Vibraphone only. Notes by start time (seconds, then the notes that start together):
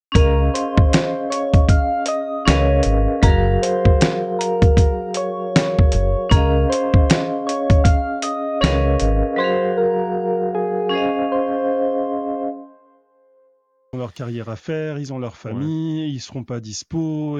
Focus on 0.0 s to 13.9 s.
0.13 C#4 G#4
0.19 D#5 F5
2.45 C#4 G#4 A#4 B4 D#5
2.50 F5
3.21 F#3 F#4 G#4
3.27 A#4 F5
6.29 C#4 G#4
6.35 D#5 F5
8.61 C#4 G#4 A#4 B4 D#5 F5
9.36 F#3 F#4 G#4
9.42 A#4 F5
10.89 C#4 G#4
10.94 C5 D#5 F5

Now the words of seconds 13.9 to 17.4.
ont leur carrière à faire, ils ont leur famille, ils seront pas dispo,